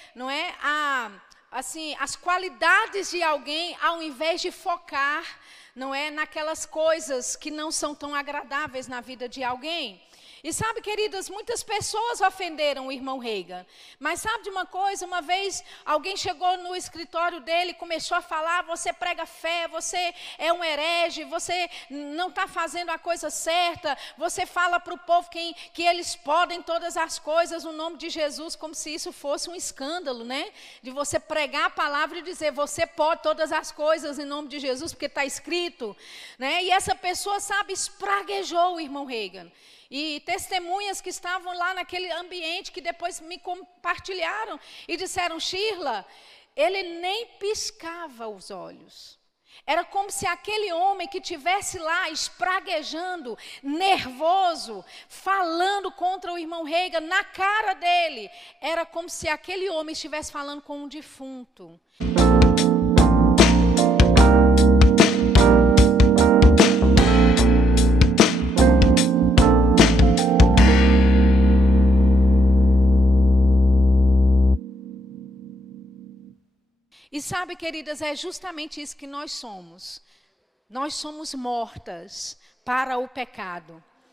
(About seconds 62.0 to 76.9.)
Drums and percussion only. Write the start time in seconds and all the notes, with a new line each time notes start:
62.18 closed hi-hat
62.42 kick
62.57 closed hi-hat
62.98 kick, closed hi-hat
63.38 snare, closed hi-hat
63.77 closed hi-hat
64.00 kick
64.17 kick, closed hi-hat
64.57 closed hi-hat
64.81 kick
64.98 snare, closed hi-hat
65.35 kick, closed hi-hat
65.77 kick, closed hi-hat
66.00 kick
66.18 closed hi-hat
66.42 kick
66.58 snare, closed hi-hat
66.97 kick, crash
67.37 closed hi-hat
67.77 closed hi-hat
68.01 kick
68.18 snare, closed hi-hat
68.57 closed hi-hat
68.82 kick
68.97 closed hi-hat
69.38 kick, closed hi-hat
69.77 snare, closed hi-hat
69.99 kick
70.17 closed hi-hat
70.40 kick
70.57 kick, crash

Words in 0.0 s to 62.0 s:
não é, a, assim, as qualidades de alguém ao invés de focar não é naquelas coisas que não são tão agradáveis na vida de alguém. E sabe, queridas, muitas pessoas ofenderam o irmão Reagan. Mas sabe de uma coisa? Uma vez alguém chegou no escritório dele e começou a falar: você prega fé, você é um herege, você não está fazendo a coisa certa, você fala para o povo que, que eles podem todas as coisas no nome de Jesus, como se isso fosse um escândalo, né? De você pregar a palavra e dizer: você pode todas as coisas em nome de Jesus, porque está escrito. Né? E essa pessoa, sabe, espraguejou o irmão Reagan. E testemunhas que estavam lá naquele ambiente que depois me compartilharam e disseram: Shirla, ele nem piscava os olhos. Era como se aquele homem que tivesse lá espraguejando, nervoso, falando contra o irmão Reiga na cara dele, era como se aquele homem estivesse falando com um defunto.